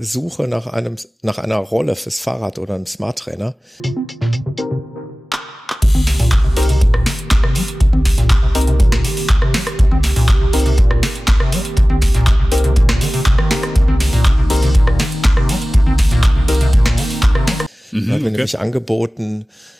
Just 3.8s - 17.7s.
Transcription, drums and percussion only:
3.84 closed hi-hat medium
4.09 closed hi-hat medium
4.21 snare soft
4.33 closed hi-hat medium
4.58 closed hi-hat medium
5.33 clap loud
5.70 clap medium
5.82 kick loud
5.82 closed hi-hat medium
5.82 crash loud
5.95 mid tom medium
6.07 snare medium
6.07 snare soft
6.07 closed hi-hat medium
6.07 open hi-hat loud
6.20 open hi-hat medium
6.32 kick loud
6.32 snare loud
6.32 clap loud
6.32 closed hi-hat medium
6.57 open hi-hat loud
6.57 open hi-hat medium
6.63 closed hi-hat medium
6.69 closed hi-hat medium
6.81 kick loud
6.81 closed hi-hat medium
6.94 cross-stick medium
7.06 snare medium
7.06 closed hi-hat medium
7.06 open hi-hat loud
7.19 closed hi-hat medium
7.31 kick loud
7.31 snare medium
7.31 snare loud
7.31 clap loud
7.31 closed hi-hat medium
7.43 cross-stick medium
7.55 closed hi-hat medium
7.55 open hi-hat loud
7.68 closed hi-hat medium
7.80 kick loud
7.80 closed hi-hat medium
7.93 mid tom medium
8.05 kick medium
8.05 snare soft
8.05 closed hi-hat medium
8.05 open hi-hat loud
8.18 snare soft
8.18 closed hi-hat medium
8.30 kick loud
8.30 snare loud
8.30 clap loud
8.30 closed hi-hat medium
8.30 closed hi-hat loud
8.55 closed hi-hat medium
8.55 open hi-hat loud
8.61 closed hi-hat medium
8.67 closed hi-hat medium
8.80 kick loud
8.80 closed hi-hat medium
8.80 mid tom medium
8.92 cross-stick medium
8.92 snare medium
9.04 closed hi-hat medium
9.04 open hi-hat loud
9.17 open hi-hat medium
9.29 kick loud
9.29 snare loud
9.29 clap loud
9.29 closed hi-hat medium
9.42 cross-stick medium
9.54 snare medium
9.54 closed hi-hat medium
9.54 open hi-hat loud
9.67 cross-stick medium
9.67 closed hi-hat medium
9.67 closed hi-hat soft
9.79 kick loud
9.79 closed hi-hat medium
9.91 mid tom medium
10.03 snare medium
10.03 snare soft
10.03 closed hi-hat medium
10.03 open hi-hat loud
10.16 open hi-hat medium
10.28 kick loud
10.28 snare loud
10.28 clap loud
10.28 closed hi-hat loud
10.28 closed hi-hat medium
10.53 open hi-hat medium
10.53 open hi-hat loud
10.60 closed hi-hat medium
10.66 closed hi-hat medium
10.78 kick loud
10.78 closed hi-hat medium
10.91 cross-stick medium
11.02 snare medium
11.02 closed hi-hat medium
11.02 open hi-hat loud
11.15 closed hi-hat soft
11.28 kick loud
11.28 snare loud
11.28 snare medium
11.28 clap loud
11.28 closed hi-hat medium
11.40 cross-stick medium
11.52 closed hi-hat medium
11.52 open hi-hat loud
11.65 closed hi-hat medium
11.77 kick loud
11.77 closed hi-hat medium
11.90 mid tom medium
12.01 kick medium
12.01 snare soft
12.01 closed hi-hat medium
12.01 open hi-hat loud
12.14 snare soft
12.14 closed hi-hat medium
12.26 kick loud
12.26 snare loud
12.26 clap loud
12.26 closed hi-hat medium
12.52 closed hi-hat medium
12.52 open hi-hat loud
12.58 closed hi-hat medium
12.64 closed hi-hat medium
12.76 kick loud
12.76 closed hi-hat medium
12.76 mid tom loud
12.89 cross-stick medium
12.89 snare medium
13.01 closed hi-hat medium
13.01 open hi-hat loud
13.14 open hi-hat medium
13.26 kick loud
13.26 snare loud
13.26 clap loud
13.26 closed hi-hat medium
13.38 cross-stick medium
13.50 snare medium
13.50 closed hi-hat medium
13.50 open hi-hat loud
13.63 cross-stick medium
13.63 closed hi-hat soft
13.63 closed hi-hat medium
13.76 kick loud
13.76 closed hi-hat medium
13.88 mid tom medium
14.00 snare soft
14.00 closed hi-hat medium
14.00 open hi-hat loud
14.00 ride medium
14.13 open hi-hat medium
14.25 kick loud
14.25 snare loud
14.25 clap loud
14.25 closed hi-hat medium
14.50 open hi-hat medium
14.50 open hi-hat loud
14.50 ride medium
14.56 closed hi-hat medium
14.63 closed hi-hat medium
14.75 kick loud
14.75 closed hi-hat medium
14.87 cross-stick medium
14.99 snare medium
14.99 closed hi-hat medium
14.99 open hi-hat loud
14.99 ride medium
15.12 closed hi-hat medium
15.24 kick loud
15.24 snare loud
15.24 snare medium
15.24 clap loud
15.24 closed hi-hat medium
15.37 cross-stick medium
15.49 closed hi-hat medium
15.49 open hi-hat loud
15.49 ride medium
15.62 closed hi-hat medium
15.74 kick loud
15.74 closed hi-hat medium
15.86 mid tom medium
15.98 kick medium
15.98 snare soft
15.98 closed hi-hat medium
15.98 open hi-hat medium
15.98 ride medium
16.11 snare medium
16.11 closed hi-hat medium
16.23 kick loud
16.23 snare loud
16.23 clap loud
16.23 closed hi-hat medium
16.48 closed hi-hat medium
16.48 open hi-hat loud
16.48 ride medium
16.55 closed hi-hat medium
16.61 closed hi-hat medium
16.73 kick loud
16.73 closed hi-hat medium
16.73 mid tom medium
16.86 cross-stick medium
16.86 snare medium
16.97 closed hi-hat medium
16.97 open hi-hat loud
16.97 ride medium
17.10 open hi-hat medium
17.23 kick loud
17.23 snare loud
17.23 clap loud
17.23 closed hi-hat medium
17.35 cross-stick medium
17.47 snare medium
17.47 closed hi-hat medium
17.47 open hi-hat loud
17.47 ride medium
17.60 cross-stick medium
17.60 closed hi-hat soft
17.60 closed hi-hat medium

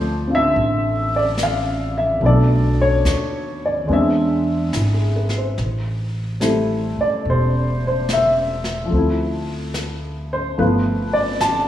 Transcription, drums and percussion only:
0.55 brush sweep soft
1.38 snare soft
1.38 hi-hat pedal soft
2.22 brush sweep soft
3.05 snare soft
3.05 hi-hat pedal soft
3.89 brush sweep soft
4.73 snare soft
4.73 hi-hat pedal soft
5.29 snare soft
5.58 brush sweep soft
5.58 snare soft
6.41 snare soft
6.41 hi-hat pedal soft
7.25 brush sweep soft
8.09 snare soft
8.09 hi-hat pedal soft
8.64 snare soft
8.91 brush sweep soft
9.74 snare soft
9.74 hi-hat pedal soft
10.58 brush sweep soft
11.40 snare soft
11.40 hi-hat pedal soft

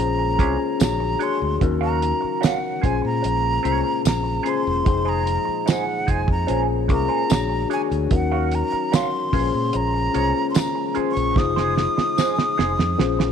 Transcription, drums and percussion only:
0.39 kick loud
0.39 closed hi-hat medium
0.80 snare loud
0.80 closed hi-hat loud
0.80 tambourine loud
1.21 closed hi-hat medium
1.61 kick loud
1.61 closed hi-hat medium
2.02 closed hi-hat medium
2.43 snare loud
2.43 closed hi-hat medium
2.43 tambourine medium
2.83 kick loud
2.83 closed hi-hat medium
3.24 closed hi-hat medium
3.65 closed hi-hat medium
4.05 snare loud
4.05 closed hi-hat loud
4.05 tambourine medium
4.46 closed hi-hat medium
4.86 kick loud
4.86 closed hi-hat medium
5.27 closed hi-hat medium
5.67 snare loud
5.67 closed hi-hat medium
5.67 tambourine medium
6.08 kick medium
6.08 closed hi-hat medium
6.28 kick medium
6.48 closed hi-hat medium
6.89 kick loud
6.89 closed hi-hat medium
7.30 snare loud
7.30 closed hi-hat loud
7.30 tambourine medium
7.71 closed hi-hat medium
7.92 closed hi-hat soft
8.11 kick loud
8.11 closed hi-hat medium
8.51 closed hi-hat medium
8.93 snare loud
8.93 closed hi-hat medium
8.93 tambourine medium
9.33 kick loud
9.33 open hi-hat medium
9.73 closed hi-hat loud
10.14 closed hi-hat medium
10.55 snare loud
10.55 closed hi-hat loud
10.55 tambourine medium
10.95 closed hi-hat medium
11.17 closed hi-hat soft
11.36 kick loud
11.36 snare medium
11.57 snare medium
11.77 snare medium
11.98 snare medium
12.18 snare medium
12.18 tambourine medium
12.38 snare medium
12.59 snare medium
12.79 snare medium
12.99 snare medium
13.20 snare medium

